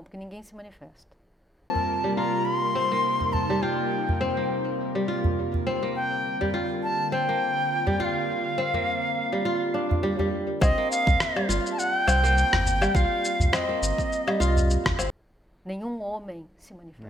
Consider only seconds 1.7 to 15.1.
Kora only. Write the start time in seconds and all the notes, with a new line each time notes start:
Already playing: A#3 C4
2.04 G3
2.17 F4
2.75 C4
2.92 A#3
3.50 G3
3.63 F4
4.21 C4
4.37 A#3
4.95 G3
5.08 F4
5.67 C4
5.83 A#3
6.41 G3
6.54 F4
7.12 C4
7.29 A#3
7.87 G3
8.00 F4
8.58 C4
8.74 A#3
9.32 G3
9.45 F4
9.74 D4
10.03 G3
10.19 G3
10.61 C4
10.78 A#3
11.36 G3
11.49 F4
12.07 C4
12.24 A#3
12.81 G3
12.95 F4
13.53 C4
13.69 A#3
14.27 G3
14.40 F4
14.99 C4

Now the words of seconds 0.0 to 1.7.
Porque ninguém se manifesta.